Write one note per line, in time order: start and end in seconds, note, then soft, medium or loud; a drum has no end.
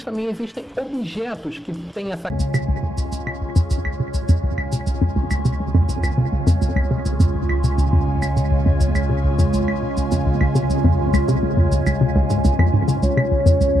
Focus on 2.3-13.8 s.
2.30 3.68 C#2 medium
2.30 13.80 C#3 medium
2.30 13.80 G#3 medium
2.30 13.80 F4 medium
2.30 13.80 C#5 medium
2.30 13.80 G#5 medium
2.39 2.45 C#2 medium
2.39 shaker medium
2.54 2.64 C3 medium
2.54 claves soft
2.54 shaker soft
2.68 2.82 C#2 medium
2.83 2.93 F2 medium
2.98 3.03 C#2 medium
2.98 shaker medium
3.12 3.18 C#2 medium
3.12 shaker soft
3.27 3.36 C3 medium
3.27 claves soft
3.42 3.55 C#2 medium
3.56 3.66 F2 medium
3.56 shaker medium
3.70 13.00 C#2 medium
3.70 3.76 C#2 medium
3.70 shaker soft
3.85 3.91 C#2 medium
3.85 claves soft
4.00 4.09 C3 medium
4.14 4.28 C#2 medium
4.14 shaker medium
4.29 4.38 F2 medium
4.29 shaker soft
4.44 4.49 C#2 medium
4.58 4.64 C#2 medium
4.58 claves soft
4.72 4.82 C3 medium
4.72 shaker medium
4.87 5.01 C#2 medium
4.87 shaker soft
5.02 5.11 F2 medium
5.16 5.22 C#2 medium
5.31 5.37 C#2 medium
5.31 claves soft
5.31 shaker medium
5.45 5.55 C3 medium
5.45 shaker soft
5.60 5.74 C#2 medium
5.75 5.84 F2 loud
5.89 5.95 C#2 medium
5.89 shaker medium
6.03 6.09 C#2 medium
6.03 claves soft
6.03 shaker soft
6.18 6.27 C3 medium
6.32 6.46 C#2 medium
6.47 6.57 F2 medium
6.47 shaker medium
6.62 6.68 C#2 medium
6.62 shaker soft
6.76 6.82 C#2 medium
6.76 claves soft
6.91 7.00 C3 medium
7.06 7.20 C#2 medium
7.06 shaker medium
7.20 7.30 F2 loud
7.20 shaker soft
7.35 7.40 C#2 medium
7.49 7.55 C#2 medium
7.49 claves soft
7.64 7.73 C3 medium
7.64 shaker medium
7.78 7.92 C#2 medium
7.78 shaker soft
7.93 8.02 F2 medium
8.07 8.13 C#2 medium
8.22 8.28 C#2 medium
8.22 claves soft
8.22 shaker medium
8.37 8.46 C3 medium
8.37 shaker soft
8.51 8.65 C#2 medium
8.66 8.75 F2 loud
8.80 8.86 C#2 medium
8.80 shaker medium
8.95 9.01 C#2 medium
8.95 claves soft
8.95 shaker soft
9.10 9.19 C3 medium
9.24 9.38 C#2 medium
9.39 9.48 F2 loud
9.39 shaker medium
9.53 9.59 C#2 medium
9.53 shaker soft
9.68 9.74 C#2 medium
9.68 claves soft
9.82 9.92 C3 medium
9.97 10.11 C#2 medium
9.97 shaker medium
10.12 10.21 F2 medium
10.12 shaker soft
10.26 10.32 C#2 medium
10.41 10.46 C#2 medium
10.41 claves soft
10.55 10.65 C3 medium
10.55 shaker medium
10.70 10.84 C#2 medium
10.70 shaker soft
10.84 10.94 F2 loud
10.99 11.05 C#2 medium
11.14 11.19 C#2 medium
11.14 claves soft
11.14 shaker medium
11.28 11.38 C3 medium
11.28 shaker soft
11.43 11.57 C#2 medium
11.57 11.67 F2 medium
11.72 11.77 C#2 medium
11.72 shaker medium
11.87 11.92 C#2 medium
11.87 claves soft
11.87 shaker soft
12.01 12.10 C3 medium
12.16 12.21 C#2 loud
12.30 12.36 G#2 loud
12.30 shaker medium
12.45 12.50 C#2 loud
12.45 shaker soft
12.59 12.69 F2 loud
12.59 claves soft
12.73 12.87 G#2 medium
12.88 12.94 C#3 medium
12.88 shaker medium
13.03 13.08 C#2 medium
13.03 13.80 C#2 medium
13.03 13.80 C#5 loud
13.03 shaker soft
13.17 13.27 C3 medium
13.17 claves soft
13.32 13.46 C#2 medium
13.46 13.56 F2 loud
13.46 shaker medium
13.61 13.70 C#2 medium
13.61 shaker soft
13.75 13.80 C#2 medium